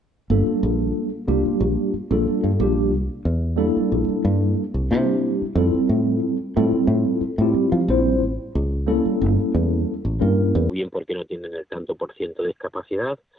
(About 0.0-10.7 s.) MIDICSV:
0, 0, Header, 1, 4, 480
1, 0, Start_track
1, 0, Key_signature, -2, "minor"
1, 0, Tempo, 661521
1, 210, Time_signature, 4, 2, 24, 8
1, 7762, End_track
2, 0, Start_track
2, 0, Title_t, "Tine electric piano"
2, 0, Program_c, 0, 4
2, 219, Note_on_c, 0, 55, 69
2, 220, Note_on_c, 0, 58, 69
2, 225, Note_on_c, 0, 65, 61
2, 226, Note_on_c, 0, 62, 66
2, 226, Note_on_c, 0, 69, 81
2, 784, Note_off_c, 0, 55, 0
2, 784, Note_off_c, 0, 58, 0
2, 787, Note_off_c, 0, 62, 0
2, 787, Note_off_c, 0, 65, 0
2, 787, Note_off_c, 0, 69, 0
2, 924, Note_on_c, 0, 55, 80
2, 926, Note_on_c, 0, 65, 69
2, 928, Note_on_c, 0, 58, 72
2, 930, Note_on_c, 0, 67, 78
2, 932, Note_on_c, 0, 62, 66
2, 1400, Note_off_c, 0, 55, 0
2, 1401, Note_off_c, 0, 65, 0
2, 1402, Note_off_c, 0, 58, 0
2, 1403, Note_off_c, 0, 67, 0
2, 1404, Note_off_c, 0, 62, 0
2, 1529, Note_on_c, 0, 55, 68
2, 1531, Note_on_c, 0, 58, 63
2, 1536, Note_on_c, 0, 62, 63
2, 1536, Note_on_c, 0, 65, 67
2, 1539, Note_on_c, 0, 69, 80
2, 1813, Note_off_c, 0, 55, 0
2, 1814, Note_off_c, 0, 58, 0
2, 1817, Note_off_c, 0, 62, 0
2, 1817, Note_off_c, 0, 65, 0
2, 1818, Note_off_c, 0, 69, 0
2, 1883, Note_on_c, 0, 55, 75
2, 1884, Note_on_c, 0, 58, 66
2, 1888, Note_on_c, 0, 65, 63
2, 1889, Note_on_c, 0, 62, 67
2, 1893, Note_on_c, 0, 67, 85
2, 2126, Note_off_c, 0, 55, 0
2, 2127, Note_off_c, 0, 58, 0
2, 2128, Note_off_c, 0, 65, 0
2, 2129, Note_off_c, 0, 62, 0
2, 2131, Note_off_c, 0, 67, 0
2, 2586, Note_on_c, 0, 55, 85
2, 2591, Note_on_c, 0, 58, 76
2, 2595, Note_on_c, 0, 69, 94
2, 2597, Note_on_c, 0, 62, 71
2, 2599, Note_on_c, 0, 64, 71
2, 3356, Note_off_c, 0, 55, 0
2, 3358, Note_off_c, 0, 58, 0
2, 3360, Note_off_c, 0, 69, 0
2, 3361, Note_off_c, 0, 62, 0
2, 3362, Note_off_c, 0, 64, 0
2, 3568, Note_on_c, 0, 55, 68
2, 3568, Note_on_c, 0, 58, 57
2, 3569, Note_on_c, 0, 62, 62
2, 3572, Note_on_c, 0, 64, 60
2, 3576, Note_on_c, 0, 67, 73
2, 3949, Note_off_c, 0, 55, 0
2, 3949, Note_off_c, 0, 58, 0
2, 3949, Note_off_c, 0, 62, 0
2, 3951, Note_off_c, 0, 64, 0
2, 3953, Note_off_c, 0, 67, 0
2, 4038, Note_on_c, 0, 55, 73
2, 4038, Note_on_c, 0, 60, 72
2, 4044, Note_on_c, 0, 64, 68
2, 4045, Note_on_c, 0, 69, 82
2, 4047, Note_on_c, 0, 65, 67
2, 4613, Note_off_c, 0, 55, 0
2, 4613, Note_off_c, 0, 60, 0
2, 4616, Note_off_c, 0, 64, 0
2, 4617, Note_off_c, 0, 69, 0
2, 4618, Note_off_c, 0, 65, 0
2, 4761, Note_on_c, 0, 64, 71
2, 4762, Note_on_c, 0, 55, 78
2, 4762, Note_on_c, 0, 65, 76
2, 4764, Note_on_c, 0, 60, 70
2, 4769, Note_on_c, 0, 69, 83
2, 5239, Note_off_c, 0, 55, 0
2, 5239, Note_off_c, 0, 64, 0
2, 5239, Note_off_c, 0, 65, 0
2, 5241, Note_off_c, 0, 60, 0
2, 5243, Note_off_c, 0, 69, 0
2, 5373, Note_on_c, 0, 55, 75
2, 5374, Note_on_c, 0, 60, 69
2, 5378, Note_on_c, 0, 64, 71
2, 5381, Note_on_c, 0, 65, 63
2, 5382, Note_on_c, 0, 67, 77
2, 5656, Note_off_c, 0, 55, 0
2, 5656, Note_off_c, 0, 60, 0
2, 5658, Note_off_c, 0, 64, 0
2, 5660, Note_off_c, 0, 65, 0
2, 5660, Note_off_c, 0, 67, 0
2, 5722, Note_on_c, 0, 55, 79
2, 5727, Note_on_c, 0, 60, 70
2, 5731, Note_on_c, 0, 64, 70
2, 5733, Note_on_c, 0, 65, 68
2, 5734, Note_on_c, 0, 72, 83
2, 5966, Note_off_c, 0, 55, 0
2, 5968, Note_off_c, 0, 60, 0
2, 5970, Note_off_c, 0, 64, 0
2, 5972, Note_off_c, 0, 65, 0
2, 5972, Note_off_c, 0, 72, 0
2, 6432, Note_on_c, 0, 58, 75
2, 6435, Note_on_c, 0, 55, 79
2, 6438, Note_on_c, 0, 61, 73
2, 6442, Note_on_c, 0, 64, 73
2, 6442, Note_on_c, 0, 69, 88
2, 7201, Note_off_c, 0, 58, 0
2, 7202, Note_off_c, 0, 55, 0
2, 7203, Note_off_c, 0, 61, 0
2, 7205, Note_off_c, 0, 64, 0
2, 7206, Note_off_c, 0, 69, 0
2, 7398, Note_on_c, 0, 61, 59
2, 7399, Note_on_c, 0, 58, 60
2, 7400, Note_on_c, 0, 55, 61
2, 7404, Note_on_c, 0, 64, 60
2, 7408, Note_on_c, 0, 70, 75
2, 7762, Note_off_c, 0, 55, 0
2, 7762, Note_off_c, 0, 58, 0
2, 7762, Note_off_c, 0, 61, 0
2, 7762, Note_off_c, 0, 64, 0
2, 7762, Note_off_c, 0, 70, 0
2, 7762, End_track
3, 0, Start_track
3, 0, Title_t, "Fingered electric bass"
3, 0, Program_c, 1, 33
3, 217, Note_on_c, 1, 31, 82
3, 320, Note_off_c, 1, 31, 0
3, 457, Note_on_c, 1, 34, 70
3, 662, Note_off_c, 1, 34, 0
3, 929, Note_on_c, 1, 36, 70
3, 1035, Note_off_c, 1, 36, 0
3, 1165, Note_on_c, 1, 34, 78
3, 1272, Note_off_c, 1, 34, 0
3, 1528, Note_on_c, 1, 34, 68
3, 1632, Note_off_c, 1, 34, 0
3, 1768, Note_on_c, 1, 43, 64
3, 1871, Note_off_c, 1, 43, 0
3, 1885, Note_on_c, 1, 34, 83
3, 2128, Note_off_c, 1, 34, 0
3, 2128, Note_on_c, 1, 36, 84
3, 2234, Note_off_c, 1, 36, 0
3, 2360, Note_on_c, 1, 40, 76
3, 2678, Note_off_c, 1, 40, 0
3, 2844, Note_on_c, 1, 34, 70
3, 2952, Note_off_c, 1, 34, 0
3, 3081, Note_on_c, 1, 43, 83
3, 3292, Note_off_c, 1, 43, 0
3, 3441, Note_on_c, 1, 36, 65
3, 3561, Note_on_c, 1, 48, 82
3, 3572, Note_off_c, 1, 36, 0
3, 3878, Note_off_c, 1, 48, 0
3, 4030, Note_on_c, 1, 41, 88
3, 4144, Note_off_c, 1, 41, 0
3, 4276, Note_on_c, 1, 45, 77
3, 4490, Note_off_c, 1, 45, 0
3, 4765, Note_on_c, 1, 45, 77
3, 4872, Note_off_c, 1, 45, 0
3, 4987, Note_on_c, 1, 45, 83
3, 5103, Note_off_c, 1, 45, 0
3, 5356, Note_on_c, 1, 45, 71
3, 5465, Note_off_c, 1, 45, 0
3, 5602, Note_on_c, 1, 53, 75
3, 5708, Note_off_c, 1, 53, 0
3, 5720, Note_on_c, 1, 34, 83
3, 5964, Note_off_c, 1, 34, 0
3, 5964, Note_on_c, 1, 33, 84
3, 6072, Note_off_c, 1, 33, 0
3, 6206, Note_on_c, 1, 37, 79
3, 6522, Note_off_c, 1, 37, 0
3, 6686, Note_on_c, 1, 31, 70
3, 6794, Note_off_c, 1, 31, 0
3, 6926, Note_on_c, 1, 40, 79
3, 7136, Note_off_c, 1, 40, 0
3, 7290, Note_on_c, 1, 33, 66
3, 7410, Note_off_c, 1, 33, 0
3, 7413, Note_on_c, 1, 43, 74
3, 7629, Note_off_c, 1, 43, 0
3, 7656, Note_on_c, 1, 40, 79
3, 7762, Note_off_c, 1, 40, 0
3, 7762, End_track
4, 0, Start_track
4, 0, Title_t, "Muted fingered electric bass strokes"
4, 338, Note_on_c, 9, 29, 31
4, 411, Note_off_c, 9, 29, 0
4, 1058, Note_on_c, 9, 29, 31
4, 1130, Note_off_c, 9, 29, 0
4, 1404, Note_on_c, 9, 29, 30
4, 1477, Note_off_c, 9, 29, 0
4, 1649, Note_on_c, 9, 29, 31
4, 1722, Note_off_c, 9, 29, 0
4, 2732, Note_on_c, 9, 29, 30
4, 2804, Note_off_c, 9, 29, 0
4, 2965, Note_on_c, 9, 29, 32
4, 3037, Note_off_c, 9, 29, 0
4, 3931, Note_on_c, 9, 29, 31
4, 4004, Note_off_c, 9, 29, 0
4, 4166, Note_on_c, 9, 29, 30
4, 4239, Note_off_c, 9, 29, 0
4, 4880, Note_on_c, 9, 29, 29
4, 4952, Note_off_c, 9, 29, 0
4, 5232, Note_on_c, 9, 29, 34
4, 5304, Note_off_c, 9, 29, 0
4, 5469, Note_on_c, 9, 29, 32
4, 5542, Note_off_c, 9, 29, 0
4, 6570, Note_on_c, 9, 29, 32
4, 6642, Note_off_c, 9, 29, 0
4, 6815, Note_on_c, 9, 29, 29
4, 6887, Note_off_c, 9, 29, 0
4, 7762, End_track
0, 0, End_of_file